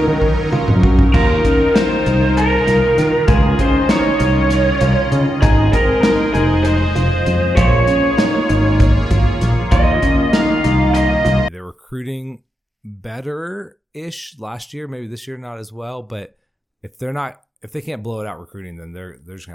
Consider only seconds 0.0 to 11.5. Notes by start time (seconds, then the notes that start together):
Already playing: F#3 C#4 D#4 A#4
0.08 D#3
0.22 kick
0.52 F4, mid tom
0.68 F#2, mid tom
0.83 F#4, kick
0.99 kick
1.14 D#2 D#3 D#4 F4 A#4, kick, crash
1.45 C#4, kick, closed hi-hat
1.74 D#4 C5, snare, closed hi-hat
2.06 C2 D#4, closed hi-hat
2.37 A#4, closed hi-hat
2.67 C2 F4, snare, closed hi-hat
2.98 D#3, snare, closed hi-hat
3.28 C#2 D#3 C#4 F4 G#4 D#5, kick, closed hi-hat
3.59 C#4 C5, kick, closed hi-hat
3.89 D#4 C#5, snare, closed hi-hat
4.20 C2 D#4, closed hi-hat
4.50 snare, closed hi-hat
4.81 C2 F4, closed hi-hat
5.12 C#3, closed hi-hat
5.42 G#1 G#3 D#4 G#4 C5 D#5, kick, closed hi-hat
5.73 C4 A#4, kick, closed hi-hat
6.02 D#4 A#4, snare, closed hi-hat
6.33 F1 D#4 G#4, closed hi-hat
6.63 C5, closed hi-hat
6.96 F1 F4, closed hi-hat
7.26 F2, closed hi-hat
7.56 A#1 A#3 F4 G#4 C#5, kick, closed hi-hat
7.87 C#4, closed hi-hat
8.18 D#4, snare, closed hi-hat
8.49 G#1 D#4, closed hi-hat
8.80 kick, closed hi-hat
9.11 G#1 F4, kick, closed hi-hat
9.41 A#1, snare, closed hi-hat
9.71 D#2 D#3 A#3 F4 D#5, kick, closed hi-hat
10.02 C#4, kick, closed hi-hat
10.33 D#4 F5, snare, closed hi-hat
10.64 C2 D#4, closed hi-hat
10.94 D#5, closed hi-hat
11.25 C2 F4, closed hi-hat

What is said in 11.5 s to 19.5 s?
They're recruiting better ish last year, maybe this year not as well. But if they're not, if they can't blow it out recruiting, then they're they're just gonna